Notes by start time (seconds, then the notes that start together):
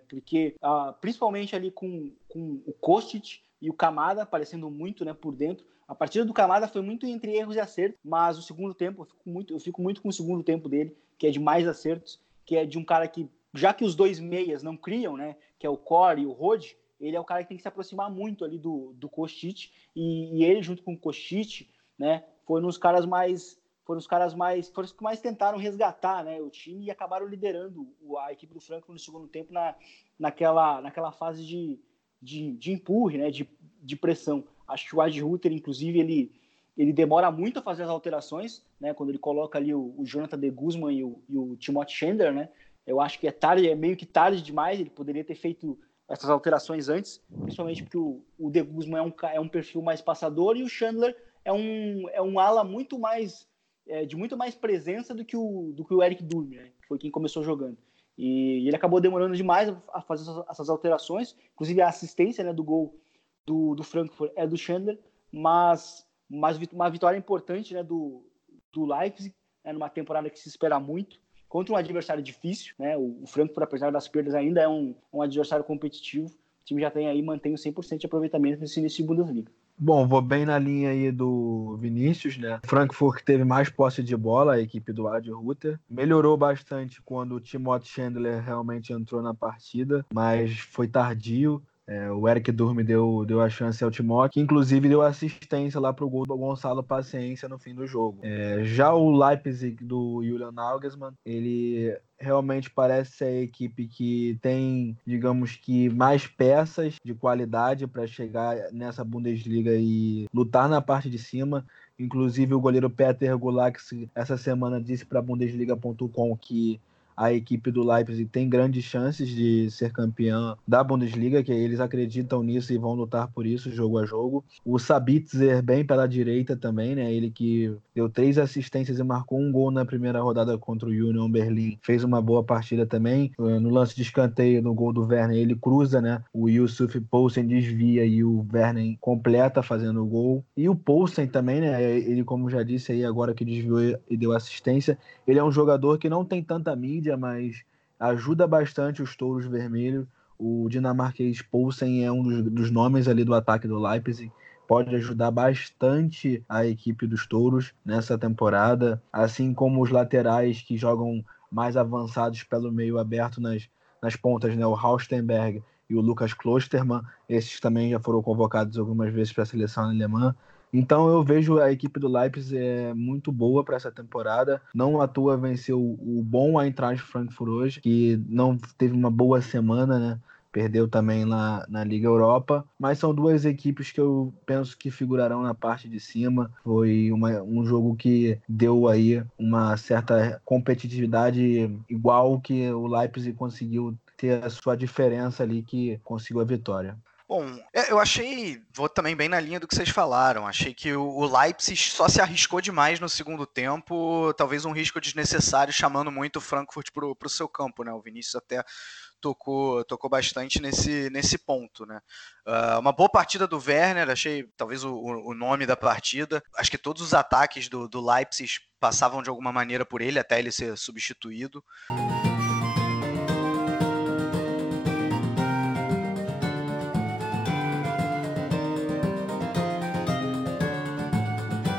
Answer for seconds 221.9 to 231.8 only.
Already playing: B2 G#4
221.96 D#3 G#3 D#4 G#5, muted cavaquinho stroke, pandeiro
222.08 G#4 B4 D#5 A#5, pandeiro
222.23 A#2 A#3 D4 F4 G4 A#4 D5 F5, pandeiro
222.37 A#3 D4 F4 A#4 D5 F5 D6, pandeiro
222.49 A#3 D4 F4 A#4 D5 F5, pandeiro
222.61 A#4 D5 F5 C6, pandeiro
222.76 F2 A#2 F4, pandeiro
222.88 A#3 D4 F4 A#4 D5 F5, pandeiro
223.01 D3 D4 A#4 D5 F5, pandeiro
223.13 A#4 D5 D#5 F5, pandeiro
223.27 D#3 A#3 C4 D#4 G4 C5 D#5, pandeiro
223.42 G4 C5 D#5 G5, pandeiro
223.53 A#3 C4 G4 F5, muted cavaquinho stroke, pandeiro
223.66 G4 C5 D#5, pandeiro
223.80 A#2 D#3 A#4, pandeiro
223.94 G4 C5 D#5, pandeiro
224.06 A#3 C4 G4 D#5, muted cavaquinho stroke, pandeiro
224.18 G4 C5 D#5, pandeiro
224.32 D#3 D#4 G4 C5 D#5, pandeiro
224.46 A#3 C4 G4 C5 D#5, pandeiro
224.58 D#4 G4 C5 D#5, pandeiro
224.71 G4 C5 D#5, pandeiro
224.85 A#2 D#3 G4 G5, pandeiro
224.99 A#3 C4 G4 C5 D#5, pandeiro
225.10 A#2 D#4 G4 C5 D#5 A#5, pandeiro
225.22 G4 C5 D#5, pandeiro
225.36 C3 A#3 D#4 G4 A#4 C5 D#5 G5, pandeiro
225.51 pandeiro
225.61 A#3 D#4 G4 A#4 C5 D#5, pandeiro
225.74 C3 D#4 A#4 C5 D#5 F5, pandeiro
225.89 G2 G3, pandeiro
226.01 A#3 D#4 G4 A#4 C5 D#5, pandeiro
226.16 D#5, pandeiro
226.25 C#3 A#4 C5 D#5, pandeiro
226.40 D3 A3 D4 F#4 A4 D5 F#5, pandeiro
226.56 pandeiro
226.66 A3 D4 F#4 A4 D5 F#5, pandeiro
226.79 D4 A4 D5 F#5, pandeiro
226.93 A2 F#5, pandeiro
227.07 A3 D4 F#4 A4 D5 F#5, pandeiro
227.19 D4 A4 D5 F#5 A5, pandeiro
227.32 A2 B3 F4 G4 A4 D5 F#5, pandeiro
227.45 D3 D4 G4 B4 F5 G5, pandeiro
227.61 pandeiro
227.72 B3 D4 F4 G4 B4 F5, pandeiro
227.83 D3 D4 G4 B4 F5, pandeiro
227.98 D3 B3 F4 G4, pandeiro
228.12 G4 B4 F5, pandeiro
228.23 D#5, pandeiro
228.36 D3 A#3 C4 G4 B4 F5, pandeiro
228.50 D#3 D#4 A#4 C5 D5 D#5, pandeiro
228.64 pandeiro
228.70 D#5
228.76 D#4 A#4 C5 D5 D#5, pandeiro
228.89 A#3 C4 D#4 G4 A#4 C5 D#5, pandeiro
229.03 D#3 G3, pandeiro
229.16 A#4 C5 D#5, pandeiro
229.28 A#3 C4 D#4 G4 A#4 C5 D#5, pandeiro
229.40 E3 A#4 C5 D#5 F5, pandeiro
229.54 F3 C4 D#4 G#4 C5 D#5 F5, pandeiro
229.70 pandeiro
229.80 D#4 G#4 C5 F5 G5, pandeiro
229.94 F3 C4 D#4 G#4 C5 F5, pandeiro
230.07 C3 D#5 F5, pandeiro
230.20 C4 D#4 G#4 C5 D#5 F5, pandeiro
230.34 pandeiro
230.45 F3 G#4 C5 D5 F5, pandeiro
230.59 D3 F#3 A3 D4 A4 C#5 D5 F#5, pandeiro
230.73 C#5, pandeiro
230.84 D4 A4 D5 F#5, pandeiro
230.97 F#3 A3 D4 A4 D5 F#5, pandeiro
231.11 A2 F#5, pandeiro
231.25 F#3 A3 D4 A4 D5 F#5, pandeiro
231.37 D4 A4 D5 F#5, pandeiro
231.49 A2 A4 D5 F#5, pandeiro
231.63 G2 G3 B3 D4 G4 B4 D5 G5, pandeiro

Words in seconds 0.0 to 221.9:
Porque uh, principalmente ali com, com o Kostic e o Camada aparecendo muito né, por dentro. A partida do Camada foi muito entre erros e acertos, mas o segundo tempo, eu fico muito, eu fico muito com o segundo tempo dele, que é de mais acertos, que é de um cara que, já que os dois meias não criam, né, que é o Core e o Rode, ele é o cara que tem que se aproximar muito ali do, do Kostic, e, e ele junto com o Kostic, né, foram os caras mais foram os caras mais foram os que mais tentaram resgatar né, o time e acabaram liderando a equipe do Franco no segundo tempo na, naquela, naquela fase de, de, de empurre, né, de, de pressão. Acho que o Ad Ruther, inclusive, ele, ele demora muito a fazer as alterações, né, quando ele coloca ali o, o Jonathan de Guzman e o, e o Timothy Schender, né, eu acho que é tarde, é meio que tarde demais, ele poderia ter feito essas alterações antes, principalmente porque o, o de Guzman é um, é um perfil mais passador e o Chandler é um, é um ala muito mais, é, de muito mais presença do que o, do que o Eric Durm, né, que foi quem começou jogando. E ele acabou demorando demais a fazer essas alterações, inclusive a assistência né, do gol do, do Frankfurt é do Chandler, mas, mas uma vitória importante né, do, do Leipzig, né, numa temporada que se espera muito, contra um adversário difícil. Né, o, Frankfurt, apesar das perdas, ainda é um, um adversário competitivo. O time já tem aí, mantém o 100% de aproveitamento nesse início de Bundesliga. Bom, vou bem na linha aí do Vinícius, né? Frankfurt teve mais posse de bola, a equipe do Adi Rutter. Melhorou bastante quando o Timothy Chandler realmente entrou na partida, mas foi tardio. É, o Eric Durme deu, deu a chance ao Timó, que inclusive deu assistência lá para o gol do Gonçalo Paciência no fim do jogo. É, já o Leipzig do Julian Nagelsmann, ele realmente parece ser a equipe que tem, digamos que, mais peças de qualidade para chegar nessa Bundesliga e lutar na parte de cima. Inclusive o goleiro Peter Gulax essa semana disse para Bundesliga.com que a equipe do Leipzig tem grandes chances de ser campeã da Bundesliga, que eles acreditam nisso e vão lutar por isso jogo a jogo. O Sabitzer bem pela direita também, né? Ele que deu três assistências e marcou um gol na primeira rodada contra o Union Berlin. Fez uma boa partida também. Eh, no lance de escanteio, no gol do Werner, ele cruza, né? O Yusuf Poulsen desvia e o Werner completa fazendo o gol. E o Poulsen também, né? Ele, como já disse aí, agora que desviou e deu assistência, ele é um jogador que não tem tanta mídia mídia, mas ajuda bastante os touros vermelhos. O dinamarquês Poulsen é um dos, dos nomes ali do ataque do Leipzig pode ajudar bastante a equipe dos Touros nessa temporada, assim como os laterais que jogam mais avançados pelo meio aberto nas, nas pontas, né? O Raustenberg e o Lucas Klosterman. Esses também já foram convocados algumas vezes para a seleção alemã. Então eu vejo a equipe do Leipzig é muito boa para essa temporada. Não à toa venceu o bom Eintracht Frankfurt hoje, que não teve uma boa semana, né? Perdeu também lá na Liga Europa, mas são duas equipes que eu penso que figurarão na parte de cima. Foi uma, um jogo que deu aí uma certa competitividade igual que o Leipzig conseguiu ter a sua diferença ali que conseguiu a vitória. Bom, é, eu achei, vou também bem na linha do que vocês falaram. Achei que o Leipzig só se arriscou demais no segundo tempo, talvez um risco desnecessário, chamando muito o Frankfurt para o seu campo, né? O Vinícius até tocou, tocou bastante nesse, nesse ponto, né? Uh, uma boa partida do Werner, achei talvez o, o nome da partida. Acho que todos os ataques do, do Leipzig passavam de alguma maneira por ele até ele ser substituído